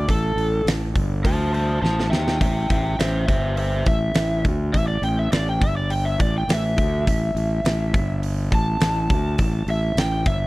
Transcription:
0.08 0.35 A1 medium
0.08 0.66 A4 loud
0.08 kick medium
0.08 open hi-hat medium
0.36 0.63 A1 medium
0.36 open hi-hat medium
0.65 0.92 A1 medium
0.65 snare loud
0.65 open hi-hat medium
0.96 1.23 G1 loud
0.96 kick loud
0.96 open hi-hat medium
1.25 1.79 D2 loud
1.25 1.53 C5 medium
1.25 1.54 A5 medium
1.25 kick loud
1.25 open hi-hat medium
1.54 1.81 C5 medium
1.54 1.82 A5 medium
1.54 open hi-hat medium
1.82 2.09 A1 loud
1.82 2.09 C5 medium
1.82 2.11 A5 medium
1.82 snare medium
2.00 snare medium
2.10 2.39 D#2 medium
2.10 2.38 E5 medium
2.10 2.40 G5 loud
2.10 snare medium
2.28 snare medium
2.41 2.68 A1 medium
2.41 2.68 E5 medium
2.41 2.70 G5 medium
2.41 kick loud
2.41 open hi-hat medium
2.70 2.97 A1 medium
2.70 2.98 E5 medium
2.70 3.00 G5 medium
2.70 kick loud
2.70 open hi-hat medium
2.99 3.26 A1 medium
2.99 3.26 C5 medium
2.99 3.27 E5 medium
2.99 snare loud
2.99 open hi-hat medium
3.28 3.82 G1 medium
3.28 3.55 C5 medium
3.28 3.57 E5 medium
3.28 kick loud
3.28 open hi-hat medium
3.57 3.85 C5 medium
3.57 3.86 E5 medium
3.57 open hi-hat medium
3.86 4.13 A1 medium
3.86 4.44 E5 loud
3.86 kick loud
3.86 open hi-hat medium
4.15 4.42 A1 medium
4.15 snare loud
4.15 open hi-hat medium
4.45 4.72 D2 medium
4.45 kick loud
4.45 open hi-hat medium
4.73 5.01 A1 medium
4.73 4.87 E5 loud
4.73 kick medium
4.73 open hi-hat medium
4.88 5.02 D5 medium
5.02 5.29 A1 medium
5.02 5.17 G5 medium
5.02 open hi-hat medium
5.19 5.32 E5 medium
5.32 5.59 A1 medium
5.32 5.46 D5 medium
5.32 snare loud
5.32 open hi-hat medium
5.49 5.62 G5 medium
5.61 6.16 G1 medium
5.61 5.77 E5 loud
5.61 kick loud
5.61 open hi-hat medium
5.77 5.91 D5 medium
5.90 6.05 G5 medium
5.90 open hi-hat medium
6.05 6.19 E5 medium
6.20 6.47 A1 medium
6.20 6.35 D5 medium
6.20 kick loud
6.20 open hi-hat medium
6.38 6.50 G5 medium
6.48 6.75 A1 medium
6.48 snare loud
6.48 open hi-hat medium
6.53 8.22 E5 loud
6.78 7.05 D2 loud
6.78 kick loud
6.78 open hi-hat medium
7.07 7.34 A1 medium
7.07 kick medium
7.07 open hi-hat medium
7.35 7.62 A1 medium
7.35 open hi-hat medium
7.64 7.92 A1 medium
7.64 snare loud
7.64 open hi-hat medium
7.94 8.48 G1 medium
7.94 kick loud
7.94 open hi-hat medium
8.23 open hi-hat medium
8.52 8.79 A1 loud
8.52 9.66 A5 loud
8.52 kick loud
8.52 open hi-hat medium
8.80 9.08 A1 medium
8.80 snare loud
8.80 open hi-hat medium
9.10 9.37 D2 loud
9.10 kick loud
9.10 open hi-hat medium
9.38 9.66 A1 medium
9.38 kick medium
9.38 open hi-hat medium
9.67 9.95 A1 medium
9.67 9.98 E5 medium
9.67 open hi-hat medium
9.95 10.24 A1 medium
9.95 10.27 G5 medium
9.95 snare loud
9.95 open hi-hat medium
10.26 10.46 G1 loud
10.26 10.46 E5 medium
10.26 kick loud
10.26 open hi-hat medium

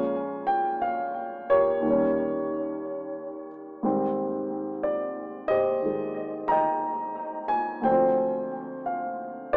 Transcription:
0.00 1.81 A#2 medium
0.00 1.83 F3 soft
0.00 1.83 G#3 soft
0.00 1.84 C#4 medium
0.00 1.45 C#5 medium
0.00 0.80 F5 medium
0.00 0.51 G#5 medium
0.47 0.79 G5 medium
0.82 1.50 F5 medium
1.50 3.48 G4 medium
1.50 3.48 A#4 medium
1.50 3.48 C#5 medium
1.80 3.83 D#2 medium
1.80 3.82 D#3 medium
1.87 3.83 G3 soft
1.87 3.89 C#4 medium
3.83 7.84 G#2 medium
3.83 5.81 D#3 soft
3.83 7.85 G3 medium
3.83 7.86 C4 medium
4.83 5.52 D5 medium
5.48 7.46 G4 medium
5.48 7.47 C5 medium
5.48 6.50 D#5 medium
5.82 7.84 D#3 soft
5.82 7.86 G#3 soft
6.48 7.82 D#5 medium
6.48 7.82 G5 medium
6.48 7.46 A#5 medium
7.48 7.82 G#5 medium
7.81 9.57 D2 soft
7.81 9.57 D3 soft
7.81 9.57 C5 medium
7.81 8.90 G5 medium
7.89 9.57 F3 soft
7.89 9.57 C4 medium
8.86 9.50 F5 medium
9.53 9.57 D5 medium

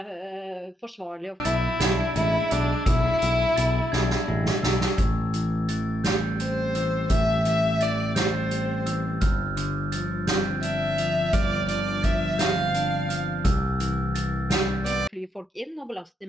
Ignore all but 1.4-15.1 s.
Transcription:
1.40 2.51 B2 medium
1.40 1.81 B3 medium
1.44 1.67 B1 medium
1.44 2.16 E4 medium
1.44 3.22 E4 medium
1.44 1.80 A6 medium
1.44 closed hi-hat medium
1.80 2.01 B1 medium
1.80 2.50 D4 medium
1.80 2.51 G#6 medium
1.80 snare medium
1.80 closed hi-hat medium
2.16 2.37 A1 medium
2.16 3.93 G#3 medium
2.16 2.54 E4 medium
2.16 closed hi-hat soft
2.50 2.73 B1 medium
2.50 3.91 D4 soft
2.50 2.87 D4 medium
2.50 2.84 E6 medium
2.50 closed hi-hat medium
2.86 3.08 B1 medium
2.86 4.63 B2 medium
2.86 4.25 E4 medium
2.86 3.57 E6 medium
2.86 kick medium
2.86 closed hi-hat medium
3.22 3.44 B1 medium
3.22 closed hi-hat soft
3.56 3.79 B1 medium
3.56 4.98 E4 medium
3.56 3.92 A6 medium
3.56 closed hi-hat medium
3.92 4.14 B1 medium
3.92 4.63 D4 medium
3.92 4.63 G#6 medium
3.92 snare soft
4.10 snare soft
4.28 4.50 A1 medium
4.28 4.98 G#3 medium
4.45 snare medium
4.63 4.85 B1 medium
4.63 4.99 D4 medium
4.63 4.96 E6 medium
4.63 snare medium
4.81 snare medium
4.98 7.06 A1 medium
4.98 6.75 A2 medium
4.98 kick medium
4.98 closed hi-hat medium
5.34 5.69 E3 soft
5.34 closed hi-hat soft
5.69 6.74 E3 soft
5.69 6.04 A6 medium
5.69 closed hi-hat soft
6.04 8.16 G3 soft
6.04 6.75 G6 medium
6.04 snare medium
6.04 closed hi-hat medium
6.40 8.52 C4 soft
6.40 7.07 C5 medium
6.40 closed hi-hat soft
6.75 7.45 E3 soft
6.75 7.09 E6 soft
6.75 closed hi-hat soft
7.10 9.18 A1 medium
7.10 8.87 A2 medium
7.10 7.44 E5 medium
7.10 7.81 E6 medium
7.10 kick medium
7.10 closed hi-hat medium
7.45 7.81 E3 soft
7.45 7.84 E5 medium
7.45 closed hi-hat soft
7.80 8.86 E3 soft
7.80 8.17 D5 medium
7.80 8.16 A6 medium
7.80 closed hi-hat medium
8.15 9.96 G3 medium
8.15 8.93 C5 medium
8.15 8.86 G6 medium
8.15 snare medium
8.15 closed hi-hat medium
8.51 9.60 C4 medium
8.51 closed hi-hat soft
8.86 9.22 E3 soft
8.86 9.22 E6 medium
8.86 closed hi-hat soft
9.21 11.30 G1 medium
9.21 10.99 G2 medium
9.21 9.92 F6 medium
9.21 kick medium
9.21 closed hi-hat medium
9.57 11.33 D3 soft
9.57 closed hi-hat soft
9.92 10.98 F3 soft
9.92 10.28 A6 medium
9.92 closed hi-hat soft
10.27 12.40 C4 medium
10.27 10.98 G6 medium
10.27 snare medium
10.27 closed hi-hat medium
10.62 12.40 D4 medium
10.62 11.35 E5 medium
10.62 closed hi-hat soft
10.98 12.04 F3 soft
10.98 11.33 F7 medium
10.98 closed hi-hat soft
11.33 13.42 G1 medium
11.33 13.10 G2 medium
11.33 11.68 D5 medium
11.33 12.04 F6 medium
11.33 kick medium
11.33 closed hi-hat medium
11.68 13.45 D3 medium
11.68 12.07 D5 medium
11.68 closed hi-hat soft
12.03 13.09 F3 soft
12.03 12.41 E5 medium
12.03 12.39 A6 medium
12.03 kick medium
12.03 closed hi-hat soft
12.39 14.49 C4 soft
12.39 13.19 F5 medium
12.39 13.10 G6 medium
12.39 snare medium
12.39 closed hi-hat medium
12.74 13.46 D4 medium
12.74 closed hi-hat soft
13.09 13.45 F3 soft
13.09 13.45 F6 medium
13.09 closed hi-hat soft
13.44 15.08 C2 medium
13.44 15.08 C3 medium
13.44 14.15 E6 medium
13.44 kick medium
13.44 closed hi-hat medium
13.80 14.15 E3 medium
13.80 closed hi-hat soft
14.15 15.08 E3 soft
14.15 14.51 A6 medium
14.15 closed hi-hat medium
14.50 15.08 G3 soft
14.50 15.08 G6 medium
14.50 snare medium
14.50 closed hi-hat medium
14.86 15.08 B3 soft
14.86 15.08 D5 medium
14.86 closed hi-hat soft

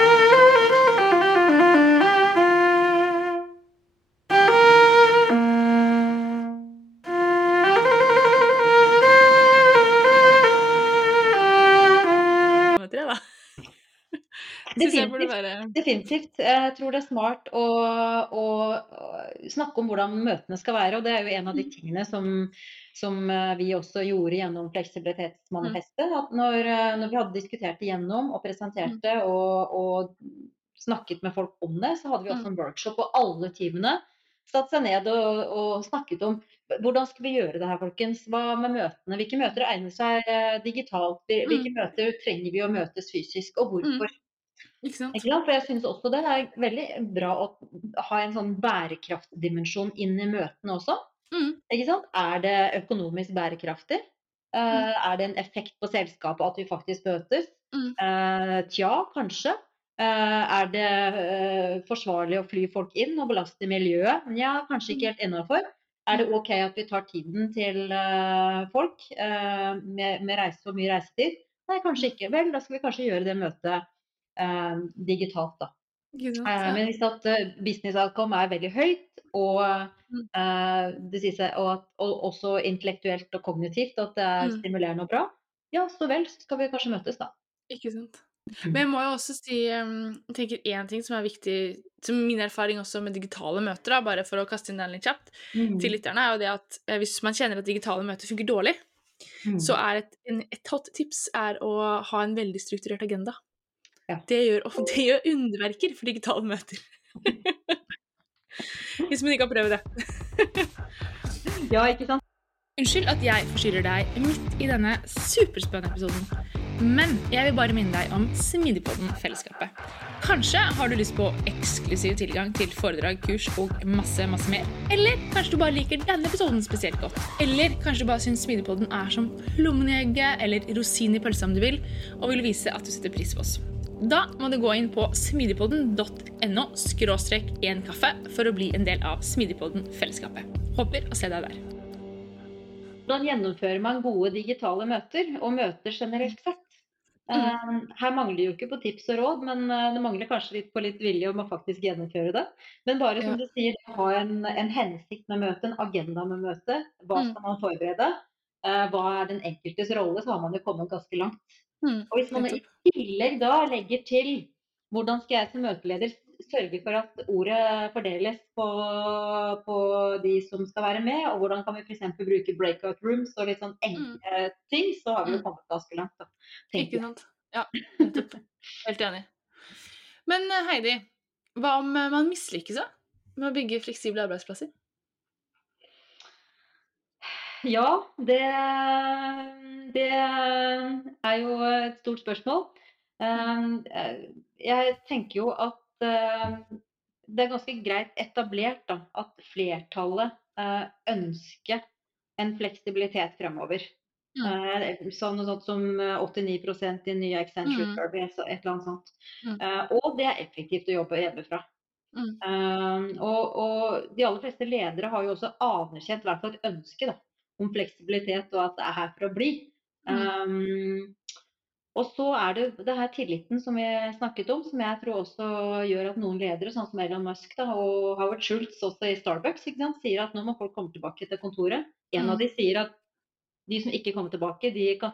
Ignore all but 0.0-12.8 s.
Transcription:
0.00 0.34 A#4 medium
0.32 0.57 C5 medium
0.55 0.71 A#4 medium
0.72 0.89 C5 medium
0.87 1.00 A#4 medium
0.98 1.13 G4 medium
1.11 1.23 F4 medium
1.21 1.37 G4 medium
1.35 1.50 F4 medium
1.48 1.61 D4 medium
1.60 1.76 F4 medium
1.74 2.02 D4 medium
2.00 2.34 G4 medium
2.36 3.28 F4 medium
4.31 4.49 G4 medium
4.48 5.31 A#4 medium
5.30 6.39 A#3 medium
7.08 7.65 F4 medium
7.64 7.78 G4 medium
7.76 7.87 A#4 medium
7.85 7.93 C5 medium
7.91 8.02 A#4 medium
8.00 8.11 C5 medium
8.10 8.18 A#4 medium
8.16 8.26 C5 medium
8.25 8.34 A#4 medium
8.33 8.43 C5 medium
8.41 8.50 A#4 medium
8.49 8.61 C5 medium
8.59 9.01 A#4 medium
9.02 9.76 C5 medium
9.75 10.06 A#4 medium
10.04 10.45 C5 medium
10.43 11.35 A#4 medium
11.33 12.07 G4 medium
12.08 12.77 F4 medium

